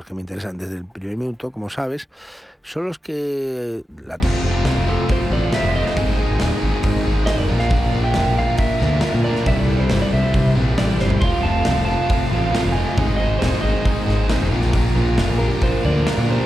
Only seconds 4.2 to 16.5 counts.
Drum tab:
CC |x---------------|----------------|----------------|----------------|
HH |----o---o---o---|o---o---o---o---|o---o---o---o---|o---o---o---o---|
SD |----o-------o--o|----o-------o--o|----o-----o-o--o|----o-------o-o-|
FT |----------------|----------------|----------------|---------------o|
BD |o-------o-------|o-------o-------|o-------o-------|o-------o-------|

CC |----------------|----------------|----------------|
HH |o---o---o---o---|o---o---o---o---|o---o---o---o---|
SD |----o-------o---|----o-----o-o--o|----o-------o---|
FT |----------------|----------------|----------------|
BD |o-------o-------|o-------o-------|o-------o-------|